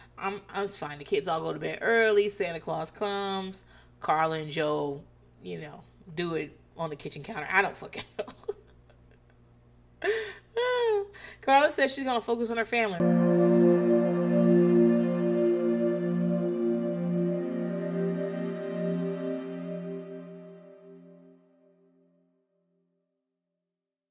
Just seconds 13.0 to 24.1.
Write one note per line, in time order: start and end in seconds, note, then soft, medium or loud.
13.00 16.03 F3 medium
13.00 23.41 F3 medium
13.00 18.85 A#3 medium
13.00 17.26 F4 medium
13.00 23.42 F4 medium
13.00 17.99 C5 medium
13.00 23.30 D5 medium
16.04 23.31 F3 medium
16.15 23.30 C4 medium
16.93 23.30 D#5 medium
17.25 23.29 G4 medium